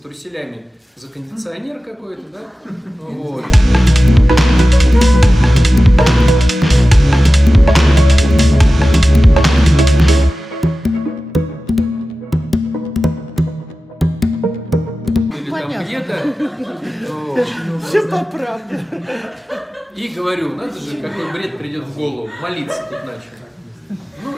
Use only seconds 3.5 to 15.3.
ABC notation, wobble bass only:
X:1
M:4/4
L:1/8
Q:"Swing 16ths" 1/4=142
K:G#m
V:1 name="Wobble bass" clef=bass
B,,,6 B,,,2- | B,,,2 B,,,4 z B,,, | C,,6 C,,2- | C,,2 C,,3 C,,3 |
z8 | z8 | z8 |]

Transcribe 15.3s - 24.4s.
или там Понятно. где-то, вот. Все по правде. И говорю, надо же, какой бред придет в голову, молиться тут начал. Ну,